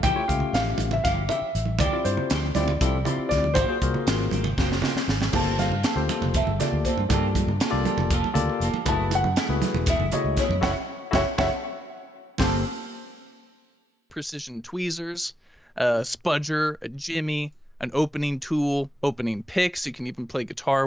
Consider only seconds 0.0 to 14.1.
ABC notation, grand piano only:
X:1
M:7/8
L:1/16
Q:1/4=119
K:Gdor
V:1 name="Grand piano"
g4 f3 e f2 e4 | d2 c4 d4 z2 d2 | c8- c2 z4 | a2 f6 e2 d2 c2- |
c4 z8 z2 | a2 ^f6 e2 _e2 ^c2 | [^ce^f]2 z2 [cef]2 [cef]2 z6 | z12 z2 |]